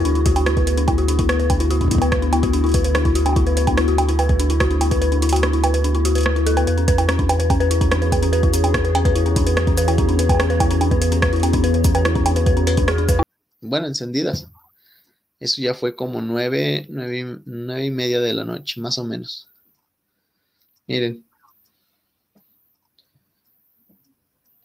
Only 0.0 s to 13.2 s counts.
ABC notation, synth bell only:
X:1
M:4/4
L:1/16
Q:1/4=145
K:Dlyd
V:1 name="Synth bell"
D E F D E B B D E F D E B B D E | F D E B B D E F D E B B D E F D | E B B D E F D E B B D E F D E B | B D E F D E B B D E F B B E A B |
B C B E C D B B C B E C D B B C | B E C D B B C B E C D B B C B E | C D B B C B E C D B B C B E C D | B B C B E C D B B C B D G D B E |]